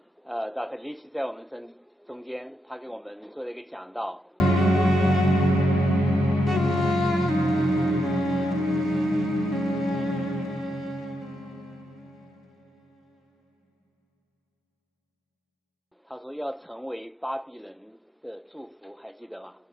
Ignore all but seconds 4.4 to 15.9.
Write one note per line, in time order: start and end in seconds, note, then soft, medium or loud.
4.40 14.60 F#2 medium
4.40 14.50 C#3 medium
4.40 14.51 F#3 medium
4.40 14.60 F#3 medium
4.40 14.50 G#3 medium
4.40 4.59 F4 medium
4.58 5.56 F#4 medium
6.47 6.58 F#4 medium
6.57 7.30 F4 loud
7.29 8.05 D#4 loud
8.03 8.53 C#4 medium
8.52 9.53 D#4 loud
9.52 10.48 C#4 loud
10.49 11.23 C#4 loud
11.22 12.00 C4 medium
11.98 12.47 C#4 medium
12.47 13.96 C#4 medium